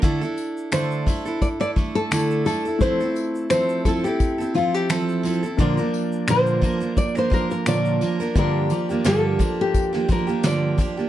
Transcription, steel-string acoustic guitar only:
X:1
M:4/4
L:1/16
Q:"Swing 16ths" 1/4=86
K:Gdor
V:1 name="Steel-string acoustic guitar"
[D,A,DEA] [DEA]3 [D,A,DEA]2 [A,DEA] [DEA]2 [DEA] [A,DEA]2 [D,A,DEA]2 [A,DEA] [DEA] | [F,CEA] [CEA]3 [F,CEA]2 [F,CEA] [CEA]2 [CEA] [F,CEA]2 [F,CEA]2 [F,CEA] [CEA] | [B,,D,F,B,DB] [F,B,DB]3 [B,,D,F,B,DB]2 [F,B,DB] [F,B,DB]2 [F,B,DB] [F,B,DB]2 [B,,D,F,B,DB]2 [F,B,DB] [F,B,DB] | [G,,D,F,B,DG]2 [F,B,DG] [F,B,DG] [G,,D,F,B,DG]2 [F,B,DG]3 [F,B,DG] [F,B,DG] [F,B,DG] [G,,D,F,B,DG]2 [F,B,DG] [F,B,DG] |]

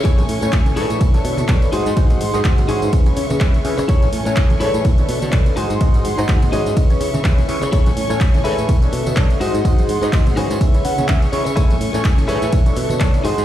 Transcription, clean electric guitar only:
X:1
M:4/4
L:1/8
Q:"Swing 16ths" 1/4=125
K:A
V:1 name="Clean electric guitar"
[EGAc] z2 [EGAc] z3 [^DFG^B]- | [^DFG^B] z2 [DFGB] z4 | [EGAc] z2 [EGAc] z3 [^DFG^B]- | [^DFG^B] z2 [DFG^d] z4 |
[EGAc] z2 [EGAB] z3 [^DFG^B]- | [^DFG^B] z2 [DFGBg] e f e c | [EGAc] z2 [EGAB] z3 [^DFG^B] |]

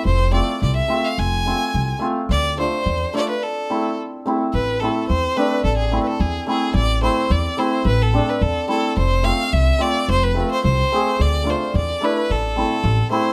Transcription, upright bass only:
X:1
M:2/4
L:1/8
Q:1/4=108
K:Am
V:1 name="Upright bass" clef=bass
F,,,2 C,, z | F,,,2 C,, z | D,,2 E,, z | z4 |
A,,,2 E,, z | A,,,2 E,, z | A,,,2 E,, z | A,,,2 E,, z |
F,,,2 C,, z | F,,,2 C,, z | D,,2 E,, z | A,,,2 A,,, z |]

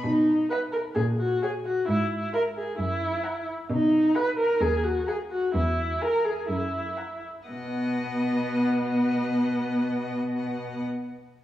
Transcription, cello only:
X:1
M:4/4
L:1/8
Q:1/4=128
K:B
V:1 name="Cello" clef=bass
B,,2 z2 A,,2 z2 | G,,2 z2 F,,2 z2 | B,,2 z2 D,,2 z2 | E,,2 z2 F,,2 z2 |
B,,8- | B,,8 |]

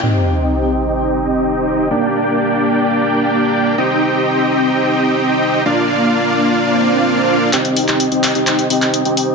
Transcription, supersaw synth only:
X:1
M:4/4
L:1/16
Q:1/4=128
K:Cm
V:1 name="Supersaw synth"
[CEGeg]16 | [B,DGdg]16 | [CEGeg]16 | [B,DFdf]16 |
[CEGeg]3 [CEGeg]2 [CEGeg]2 [CEGeg]3 [CEGeg]3 [CEGeg]3 |]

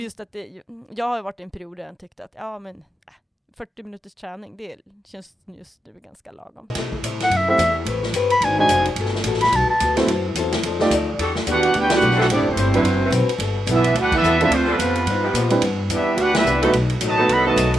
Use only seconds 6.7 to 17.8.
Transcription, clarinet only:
X:1
M:4/4
L:1/8
Q:"Swing" 1/4=217
K:Em
V:1 name="Clarinet"
z3 f e e2 z | z3 b ^g g2 z | z3 b a a2 z | z8 |
z8 | z8 | z8 | z8 |
z8 | z8 |]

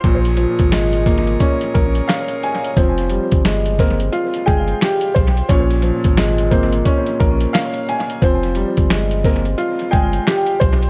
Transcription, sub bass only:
X:1
M:4/4
L:1/16
Q:"Swing 16ths" 1/4=88
K:Fm
V:1 name="Sub bass" clef=bass
B,,,3 A,,,4- A,,, z2 B,,,2 z4 | F,,,3 G,,,4- G,,, z2 G,,,2 z2 =B,,,2 | B,,,3 A,,,4- A,,, z2 B,,,2 z4 | F,,,3 G,,,4- G,,, z2 G,,,2 z2 =B,,,2 |]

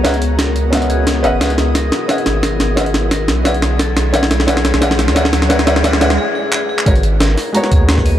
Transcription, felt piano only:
X:1
M:4/4
L:1/8
Q:"Swing 16ths" 1/4=176
K:B
V:1 name="Felt piano"
[CBdef] z3 [B,Cdef]3 [CBdef] | [CBdef] z3 [CBdef] z3 | [CBdef] z3 [CB=def] z3 | [CB=def] z [CBdef] z [CBdef] z [CBdef] z |
[CB=def] [CBdef] [CBdef] [CBdef] z4 | [G,FABc] z3 [G,B,Fca]4 |]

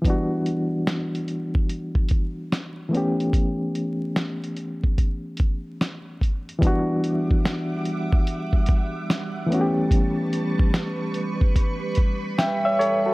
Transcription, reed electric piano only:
X:1
M:4/4
L:1/16
Q:"Swing 16ths" 1/4=73
K:Edor
V:1 name="Reed electric piano"
z16 | z16 | z16 | z12 [eg] [ce] [Ac] [FA] |]
V:2 name="Reed electric piano"
[E,F,G,B,DF]12- [E,F,G,B,DF]2 [E,A,B,CG]2- | [E,A,B,CG]12- [E,A,B,CG]2 z2 | [E,G,B,DF]12- [E,G,B,DF]2 [E,A,B,CFG]2- | [E,A,B,CFG]12- [E,A,B,CFG]2 z2 |]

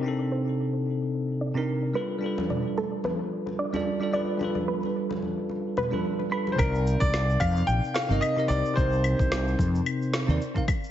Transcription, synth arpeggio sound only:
X:1
M:4/4
L:1/8
Q:"Swing 16ths" 1/4=110
K:Cdor
V:1 name="Synth arpeggio sound"
z c z3 d z =B | z d A =B z d z d | z =B z3 B z =b | z8 |
z8 |]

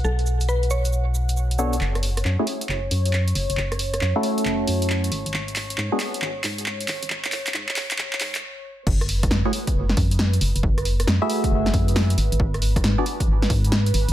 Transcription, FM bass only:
X:1
M:4/4
L:1/16
Q:"Swing 16ths" 1/4=136
K:F#m
V:1 name="FM bass" clef=bass
B,,,16 | F,,,4 F,, z3 F,,,2 F,,4 F,,, F,,, | F,,,4 F,, z3 F,,,2 F,,4 G,,, G,,, | G,,,4 G,, z3 G,,,2 G,,4 G,,, G,,, |
G,,,4 G,, z3 G,,,2 G,,2 z4 | F,,,4 F,, z3 F,,,2 F,,4 F,,, F,,, | F,,,4 F,, z3 F,,,2 F,,4 G,,, G,,, | G,,,4 G,, z3 G,,,2 G,,4 G,,, G,,, |]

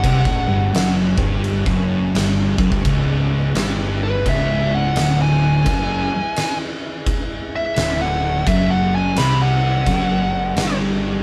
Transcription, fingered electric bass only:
X:1
M:4/4
L:1/16
Q:"Swing" 1/4=86
K:C#m
V:1 name="Fingered electric bass" clef=bass
^B,,, A,,, =G,,,2 F,,,2 G,,,3 F,,,3 G,,,2 F,,, G,,, | C,,,4 =G,,,4 C,,,4 =D,,,4 | F,,,2 z8 z2 =D,,,4 | F,,,4 ^B,,,4 F,,,4 =G,,,4 |]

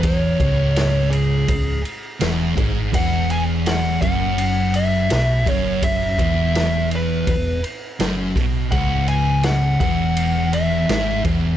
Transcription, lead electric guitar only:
X:1
M:4/4
L:1/8
Q:1/4=83
K:C#m
V:1 name="Lead electric guitar"
c3 G2 z3 | f g f f2 e2 c | e3 B2 z3 | f g f f2 e2 z |]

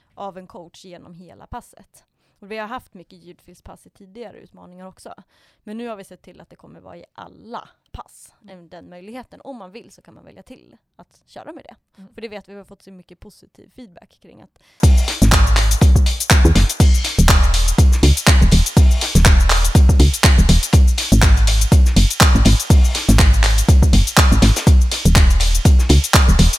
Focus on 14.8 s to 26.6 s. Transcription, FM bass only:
X:1
M:4/4
L:1/16
Q:"Swing 16ths" 1/4=122
K:Abdor
V:1 name="FM bass" clef=bass
z3 A,,,4 z6 E,, G,,, z | z3 E,,,4 z3 D,, z2 E,,, E,,, z | z3 E,,,4 z3 D,, z2 E,,, E,,, z | z3 A,,,4 z3 G,,, z2 A,,, A,,, z |
z3 A,,,4 z3 G,,, z2 A,,, A,,, z | z3 E,,,4 z3 D,, z2 E,,, E,,, z |]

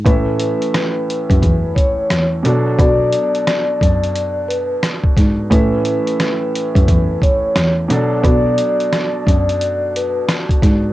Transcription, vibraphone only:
X:1
M:4/4
L:1/16
Q:"Swing 16ths" 1/4=88
K:A
V:1 name="Vibraphone"
B8- B2 c3 z3 | d8- d2 B2 z4 | B8- B2 c3 z3 | d8- d2 B2 z4 |]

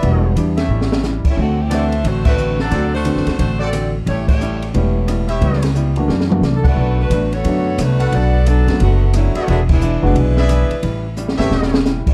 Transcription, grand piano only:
X:1
M:4/4
L:1/8
Q:"Swing" 1/4=178
K:Amix
V:1 name="Grand piano"
[E,G,B,DF]2 [E,G,B,DG] z4 z | z2 [E,A,=CDF] z4 z | z2 [E,A,=CDF] z4 z | z4 [E,A,B,CG]3 z |
[E,G,B,CG] z2 [E,A,_B,DF] z [E,A,^A,DF] z2 | z4 [D,A,B,CF]3 z | z3 [D,A,B,CF] z4 | z3 [E,^G,B,DF] z4 |
z3 [E,A,B,CG] z4 |]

